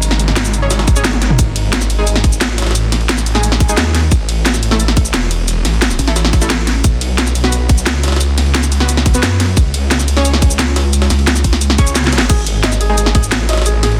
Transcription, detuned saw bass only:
0.02 1.37 G#1 loud
1.39 1.89 G#1 loud
1.90 2.40 G#1 loud
2.41 3.76 A1 loud
3.77 4.10 D#2 medium
4.12 4.61 A1 loud
4.63 5.12 A1 loud
5.14 5.64 E1 loud
5.65 5.98 A1 loud
6.84 7.34 B1 loud
7.35 7.85 B1 loud
7.86 9.21 C#2 loud
9.23 9.56 F#2 loud
9.57 10.07 C#2 loud
10.08 10.58 C#2 loud
11.79 12.28 C#2 loud
12.30 12.79 G#1 loud
12.81 13.31 G#1 loud
13.32 13.99 A1 loud

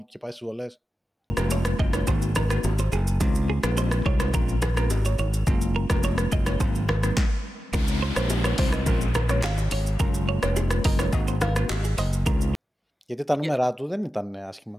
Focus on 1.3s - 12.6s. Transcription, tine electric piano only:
1.37 1.76 G#3 medium
1.37 1.76 A#3 medium
1.37 1.76 C#4 medium
1.37 1.76 F4 medium
1.79 2.05 G#3 medium
1.79 2.05 A#3 medium
1.79 2.05 C#4 medium
1.79 2.05 F4 medium
2.07 2.28 A#3 medium
2.07 2.28 C4 medium
2.07 2.28 D#4 medium
2.07 2.28 F#4 loud
2.50 2.70 A#3 medium
2.50 2.70 C4 medium
2.50 2.70 D#4 medium
2.50 2.71 F#4 medium
3.20 3.60 G#3 loud
3.20 3.60 C4 medium
3.20 3.60 D#4 medium
3.20 3.60 F4 loud
3.63 4.02 G#3 medium
3.63 4.02 C4 medium
3.63 4.02 D#4 medium
3.63 4.02 F4 medium
4.05 4.31 G#3 medium
4.05 4.31 C4 medium
4.05 4.32 D#4 medium
4.05 4.32 F4 medium
4.34 4.54 G#3 medium
4.34 4.55 C4 medium
4.34 4.55 C#4 medium
4.34 4.55 F4 loud
4.77 4.97 G#3 medium
4.77 4.97 C4 medium
4.77 4.97 C#4 medium
4.77 4.97 F4 medium
5.47 5.86 G#3 medium
5.47 5.87 A#3 medium
5.47 5.87 C#4 medium
5.47 5.87 F4 loud
5.90 6.29 G#3 medium
5.90 6.29 A#3 medium
5.90 6.29 C#4 medium
5.90 6.29 F4 medium
6.32 6.58 G#3 medium
6.32 6.58 A#3 medium
6.32 6.58 C#4 medium
6.32 6.58 F4 medium
6.60 6.81 F#3 medium
6.60 6.81 A#3 medium
6.60 6.81 C4 medium
6.60 6.81 D#4 loud
7.03 7.23 F#3 medium
7.03 7.23 A#3 medium
7.03 7.23 C4 medium
7.03 7.24 D#4 medium
7.73 8.13 G#3 loud
7.73 8.13 C4 medium
7.73 8.13 D#4 medium
7.73 8.13 F4 loud
8.16 8.55 G#3 medium
8.16 8.55 C4 medium
8.16 8.55 D#4 medium
8.16 8.55 F4 medium
8.58 8.84 G#3 medium
8.58 8.85 C4 medium
8.58 8.85 D#4 medium
8.58 8.85 F4 medium
8.86 9.07 G#3 medium
8.86 9.07 C4 medium
8.86 9.07 C#4 medium
8.86 9.07 F4 loud
9.29 9.50 G#3 medium
9.29 9.50 C4 medium
9.29 9.50 C#4 medium
9.29 9.50 F4 medium
9.99 10.39 G#3 medium
9.99 10.39 A#3 medium
9.99 10.39 C#4 medium
9.99 10.39 F4 loud
10.43 10.81 G#3 medium
10.43 10.81 A#3 medium
10.43 10.82 C#4 medium
10.43 10.82 F4 medium
10.84 11.11 G#3 medium
10.84 11.11 A#3 medium
10.84 11.11 C#4 medium
10.84 11.11 F4 medium
11.13 11.34 A#3 medium
11.13 11.34 C4 medium
11.13 11.34 D#4 medium
11.13 11.34 F#4 loud
11.56 11.76 A#3 medium
11.56 11.76 C4 medium
11.56 11.76 D#4 medium
11.56 11.76 F#4 medium
12.26 12.55 G#3 loud
12.26 12.55 C4 medium
12.26 12.55 D#4 medium
12.26 12.55 F4 loud

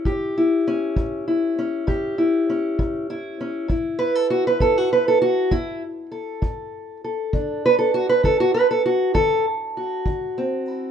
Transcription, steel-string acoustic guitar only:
0.00 0.37 E4 medium
0.05 0.60 A2 medium
0.05 1.87 G4 medium
0.38 1.26 E4 medium
0.67 1.57 C#4 medium
0.97 1.51 A2 medium
1.28 2.17 E4 medium
1.59 2.48 C#4 medium
1.87 2.42 A2 medium
1.87 3.66 G4 medium
2.18 3.09 E4 medium
2.50 3.39 C#4 medium
2.79 3.33 A2 medium
3.10 3.66 E4 medium
3.41 3.67 C#4 medium
3.68 4.24 A2 medium
3.68 5.50 E4 soft
3.99 4.15 B4 loud
4.15 4.30 A4 medium
4.30 4.45 F#4 medium
4.47 4.61 B4 loud
4.60 5.15 A2 medium
4.60 4.78 A4 medium
4.78 4.92 F#4 medium
4.93 5.07 B4 medium
5.08 5.21 A4 medium
5.22 5.52 F#4 medium
5.51 6.06 A2 medium
5.51 5.82 E4 medium
6.12 7.04 A4 soft
6.42 6.97 A2 medium
7.04 7.65 A4 soft
7.33 7.88 D3 medium
7.33 10.68 D4 soft
7.66 7.78 B4 loud
7.79 7.94 A4 medium
7.94 8.09 F#4 medium
8.09 8.24 B4 loud
8.23 8.78 D3 medium
8.23 8.40 A4 medium
8.40 8.54 F#4 medium
8.54 8.70 B4 medium
8.71 8.85 A4 medium
8.86 9.14 F#4 medium
9.14 9.69 D3 medium
9.14 9.45 A4 loud
9.77 10.90 F#4 soft
10.06 10.61 D3 medium
10.38 10.90 C4 medium
10.68 10.90 E4 medium

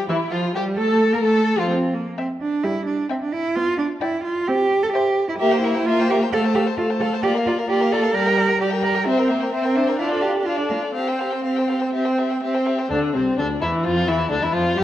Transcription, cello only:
0.09 0.34 E4 medium
0.32 0.55 F4 medium
0.55 0.63 G4 medium
0.78 1.15 A4 medium
1.13 1.24 A#4 medium
1.24 1.61 A4 medium
1.59 1.70 F4 medium
1.70 1.96 C4 medium
1.94 2.17 A#3 medium
2.18 2.26 C4 medium
2.41 2.65 D4 medium
2.64 2.86 E4 medium
2.87 3.09 D4 medium
3.10 3.15 C4 medium
3.22 3.34 D4 medium
3.33 3.57 E4 medium
3.56 3.78 F4 medium
3.78 3.86 D4 medium
4.01 4.24 E4 medium
4.24 4.49 F4 medium
4.47 4.84 G4 loud
4.83 4.93 A4 medium
4.93 5.27 G4 medium
5.29 5.33 E4 medium
5.39 5.62 G4 medium
5.63 5.88 E4 medium
5.86 6.08 F4 medium
6.09 6.17 G4 medium
6.32 6.40 A4 loud
6.54 6.62 G4 medium
6.77 6.85 F4 medium
7.00 7.08 A4 medium
7.23 7.31 G4 medium
7.46 7.54 F4 medium
7.69 7.93 G4 medium
7.92 8.16 A4 medium
8.14 8.61 A#4 loud
8.61 8.69 G4 medium
8.84 9.08 A#4 medium
9.07 9.31 C4 medium
9.29 9.52 A#3 medium
9.53 9.78 C4 medium
9.76 10.01 D4 medium
9.99 10.11 E4 medium
10.12 10.24 F4 medium
10.23 10.48 G4 medium
10.46 10.58 F4 medium
10.59 10.64 D4 medium
10.70 10.78 A#3 medium
10.95 12.63 C4 medium
12.91 12.99 D2 medium
13.15 13.38 C2 soft
13.39 13.61 D2 medium
13.62 13.70 E2 medium
13.86 14.10 F2 medium
14.08 14.31 E2 medium
14.31 14.43 D2 medium
14.43 14.48 E2 soft
14.55 14.78 F2 medium
14.78 14.83 G2 medium

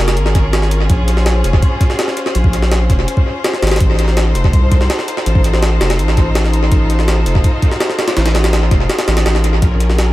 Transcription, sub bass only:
0.00 0.18 F1 medium
0.17 0.88 G#1 medium
0.90 1.43 A#1 loud
1.44 1.61 F1 medium
2.35 2.88 A#1 loud
2.90 3.06 F1 medium
3.62 3.79 G#1 medium
3.81 4.34 A1 loud
4.35 4.51 F1 medium
4.53 4.88 C2 medium
5.26 5.79 A1 loud
5.81 6.01 F1 medium
5.99 6.70 A1 medium
6.72 7.25 A1 loud
7.26 7.42 F1 medium
8.17 8.70 A1 loud
8.71 8.88 F1 medium
9.08 9.24 A1 loud
9.26 9.61 A1 medium
9.62 10.13 A#1 loud

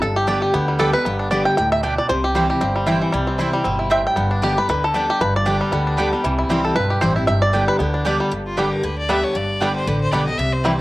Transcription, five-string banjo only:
0.02 0.17 A4 medium
0.16 0.27 G4 medium
0.28 0.41 D5 medium
0.42 0.82 G4 medium
0.54 0.91 B3 medium
0.68 2.08 G3 medium
0.79 0.93 A4 medium
0.93 1.19 B4 loud
1.05 1.43 B3 medium
1.19 1.30 D4 medium
1.31 1.45 D5 medium
1.45 1.56 G5 loud
1.57 1.72 G5 loud
1.72 1.83 E5 loud
1.83 2.09 D4 medium
1.98 2.09 D5 loud
2.09 2.24 C5 medium
2.24 2.49 G4 medium
2.35 2.75 G3 medium
2.50 3.90 G4 medium
2.61 2.99 C4 medium
2.76 3.12 G3 medium
2.87 3.24 E4 medium
3.02 3.37 E3 medium
3.12 3.53 G3 medium
3.27 3.62 C4 medium
3.39 3.76 E4 medium
3.53 4.84 G3 medium
3.64 4.02 C4 medium
3.79 3.91 E4 medium
3.91 4.05 E5 loud
4.07 4.30 G5 loud
4.16 4.54 B3 medium
4.31 4.66 D4 medium
4.43 4.58 G4 medium
4.58 4.68 B4 medium
4.70 4.84 B4 loud
4.84 5.10 A4 loud
4.94 5.32 D4 medium
5.10 5.21 G4 medium
5.21 5.34 B4 loud
5.36 5.72 D5 medium
5.46 5.84 D4 medium
5.61 6.12 G3 medium
5.72 6.10 B3 medium
5.87 6.22 D4 medium
5.99 6.24 D3 medium
6.13 6.50 G3 medium
6.24 6.62 E3 medium
6.39 6.74 E4 medium
6.50 7.90 G3 medium
6.65 6.76 A4 medium
6.76 7.01 B4 loud
6.90 8.30 G4 medium
7.01 7.15 C5 loud
7.16 7.27 E4 medium
7.27 7.42 E5 loud
7.42 7.68 D5 loud
7.54 7.91 D4 medium
7.68 7.79 B4 loud
7.79 8.06 B3 medium
7.94 8.29 D4 medium
8.06 8.19 D5 medium
8.20 8.32 G3 medium
8.58 8.64 G3 medium
8.58 8.64 B3 medium
8.58 8.64 D4 medium
9.09 9.16 G3 medium
9.09 9.16 B3 medium
9.09 9.16 D4 medium
9.62 9.68 G3 medium
9.62 9.68 B3 medium
9.62 9.68 D4 medium
10.13 10.19 G3 medium
10.13 10.19 B3 medium
10.13 10.20 D4 medium
10.65 10.71 G3 medium
10.65 10.71 C4 medium
10.65 10.72 E4 medium

